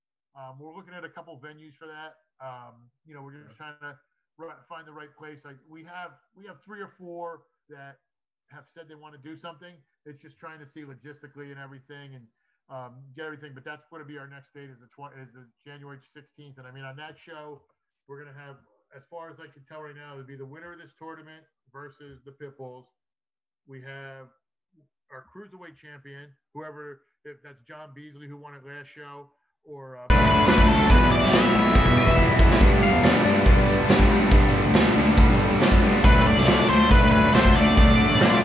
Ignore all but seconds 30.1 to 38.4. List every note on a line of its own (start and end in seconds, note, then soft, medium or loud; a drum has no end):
30.10 30.45 D3 medium
30.10 30.46 F#3 medium
30.10 30.47 A3 loud
30.10 30.48 D4 medium
30.10 30.25 B4 medium
30.15 30.34 D2 medium
30.26 30.45 B4 medium
30.47 30.76 D2 medium
30.47 30.67 D3 medium
30.47 30.68 F#3 medium
30.47 30.69 A3 medium
30.47 30.69 D4 medium
30.47 30.67 B4 medium
30.47 snare medium
30.47 closed hi-hat medium
30.58 kick medium
30.68 30.89 D3 medium
30.68 30.89 F#3 medium
30.68 30.89 A3 medium
30.68 30.90 D4 medium
30.68 30.90 A4 medium
30.68 snare soft
30.79 30.89 D2 medium
30.89 31.31 E2 medium
30.89 31.09 E2 medium
30.89 31.32 B2 medium
30.89 31.32 E3 medium
30.89 31.34 G3 medium
30.89 31.34 B3 medium
30.89 31.34 E4 medium
30.89 31.10 B4 medium
30.89 kick medium
30.89 closed hi-hat medium
31.12 31.33 D5 medium
31.22 31.42 B1 medium
31.22 snare soft
31.32 31.53 E2 medium
31.32 31.54 B2 medium
31.32 31.54 E3 medium
31.32 31.55 G3 medium
31.32 31.56 B3 medium
31.32 31.56 E4 medium
31.32 32.15 E5 medium
31.32 snare loud
31.32 closed hi-hat medium
31.54 31.83 B1 medium
31.54 31.75 E2 medium
31.54 31.75 B2 medium
31.54 31.75 E3 medium
31.54 31.77 G3 medium
31.54 31.77 B3 medium
31.54 31.77 E4 medium
31.75 32.16 E2 medium
31.75 32.17 B2 medium
31.75 32.17 E3 medium
31.75 32.18 G3 loud
31.75 32.19 B3 medium
31.75 32.19 E4 loud
31.75 kick medium
31.86 31.96 E2 medium
31.86 kick soft
31.97 32.80 E5 medium
32.07 32.27 E3 medium
32.07 kick medium
32.17 32.38 E2 medium
32.17 32.38 B2 medium
32.17 32.38 E3 medium
32.17 32.39 G3 medium
32.17 32.40 B3 medium
32.17 32.40 E4 medium
32.17 kick medium
32.39 32.60 E2 medium
32.39 32.49 E2 medium
32.39 32.60 B2 medium
32.39 32.60 E3 medium
32.39 32.61 G3 medium
32.39 32.62 B3 medium
32.39 32.61 E4 medium
32.39 kick medium
32.51 snare medium
32.61 33.03 G2 medium
32.61 32.90 G2 medium
32.61 33.03 D3 medium
32.61 33.03 G3 medium
32.61 33.04 B3 medium
32.61 33.05 D4 medium
32.61 kick loud
32.61 closed hi-hat medium
32.83 33.04 F5 medium
32.92 33.12 E2 medium
33.03 33.23 G2 medium
33.03 33.24 D3 medium
33.03 33.25 G3 medium
33.03 33.26 B3 medium
33.03 33.26 D4 medium
33.03 33.23 D5 medium
33.03 snare loud
33.03 closed hi-hat medium
33.24 33.45 G2 medium
33.24 33.44 G2 medium
33.24 33.45 D3 medium
33.24 33.45 G3 medium
33.24 33.46 B3 medium
33.24 33.47 D4 medium
33.24 33.46 D5 medium
33.46 33.87 G2 medium
33.46 33.88 D3 medium
33.46 33.88 G3 medium
33.46 33.89 B3 medium
33.46 33.90 D4 medium
33.46 34.30 D5 medium
33.46 kick medium
33.46 closed hi-hat medium
33.56 33.76 G2 medium
33.89 34.08 G2 medium
33.89 34.19 G2 medium
33.89 34.09 D3 medium
33.89 34.10 G3 medium
33.89 34.10 B3 medium
33.89 34.11 D4 medium
33.89 snare loud
33.89 closed hi-hat soft
33.99 kick medium
34.09 34.30 G2 medium
34.09 34.30 D3 medium
34.09 34.31 G3 medium
34.09 34.31 B3 medium
34.09 34.32 D4 medium
34.21 34.31 G2 medium
34.31 34.73 G2 medium
34.31 34.52 G2 medium
34.31 34.73 D3 medium
34.31 34.74 G3 medium
34.31 34.75 B3 medium
34.31 34.76 D4 loud
34.31 kick loud
34.31 closed hi-hat medium
34.65 34.84 D2 medium
34.74 34.94 G2 medium
34.74 34.95 D3 medium
34.74 34.96 G3 medium
34.74 34.96 B3 medium
34.74 34.97 D4 medium
34.74 snare loud
34.74 closed hi-hat medium
34.95 35.26 D2 medium
34.95 35.16 G2 medium
34.95 35.17 D3 medium
34.95 35.18 G3 medium
34.95 35.18 B3 medium
34.95 35.19 D4 medium
35.17 35.59 G2 medium
35.17 35.60 D3 medium
35.17 35.60 G3 medium
35.17 35.61 B3 medium
35.17 35.62 D4 medium
35.17 kick medium
35.17 closed hi-hat medium
35.29 35.39 G2 medium
35.50 35.70 G3 medium
35.61 35.81 G2 medium
35.61 35.82 D3 medium
35.61 35.82 G3 medium
35.61 35.82 B3 medium
35.61 35.84 D4 medium
35.61 snare medium
35.61 closed hi-hat medium
35.72 kick medium
35.82 36.03 G2 medium
35.82 35.93 G2 medium
35.82 36.02 D3 medium
35.82 36.03 G3 medium
35.82 36.04 B3 medium
35.82 36.05 D4 medium
36.03 36.34 D2 medium
36.03 36.46 D3 medium
36.03 36.47 F#3 medium
36.03 36.48 A3 medium
36.03 36.48 D4 medium
36.03 36.27 B4 medium
36.03 kick loud
36.03 closed hi-hat medium
36.27 36.67 D5 medium
36.37 36.57 C2 medium
36.37 snare soft
36.47 36.68 D3 medium
36.47 36.68 F#3 medium
36.47 36.69 A3 medium
36.47 36.69 D4 medium
36.47 snare loud
36.47 closed hi-hat medium
36.68 36.89 D2 medium
36.68 36.88 D3 medium
36.68 36.89 F#3 medium
36.68 36.89 A3 medium
36.68 36.90 D4 medium
36.68 36.91 C5 medium
36.89 37.32 D3 medium
36.89 37.33 F#3 medium
36.89 37.33 A3 loud
36.89 37.34 D4 loud
36.89 37.10 B4 medium
36.89 kick loud
36.89 closed hi-hat soft
37.01 37.21 D2 medium
37.12 37.34 B4 medium
37.34 37.63 D2 medium
37.34 37.54 D3 medium
37.34 37.55 F#3 medium
37.34 37.56 A3 medium
37.34 37.56 D4 medium
37.34 37.56 C5 medium
37.34 snare loud
37.34 closed hi-hat soft
37.45 kick medium
37.55 37.76 D3 medium
37.55 37.77 F#3 medium
37.55 37.78 A3 medium
37.55 37.78 D4 medium
37.55 38.44 D5 medium
37.66 37.76 D2 medium
37.77 37.97 D2 medium
37.77 38.19 D3 medium
37.77 38.20 F#3 medium
37.77 38.20 A3 medium
37.77 38.20 D4 medium
37.77 kick loud
37.77 closed hi-hat medium
38.10 38.29 A1 medium
38.20 38.40 D3 medium
38.20 38.41 F#3 medium
38.20 38.41 A3 medium
38.20 38.42 D4 medium
38.20 38.42 F4 medium
38.20 snare loud
38.20 closed hi-hat medium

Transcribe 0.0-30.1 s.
Um, we're looking at a couple venues for that. Um, you know, we're just trying to find the right place. Like we have we have three or four that have said they want to do something. It's just trying to see logistically and everything and um, get everything. But that's going to be our next date is the 20, is the January 16th. And I mean, on that show, we're going to have, as far as I can tell right now, it'd be the winner of this tournament versus the Pitbulls. We have our cruiserweight champion, whoever, if that's John Beasley who won it last show, or uh,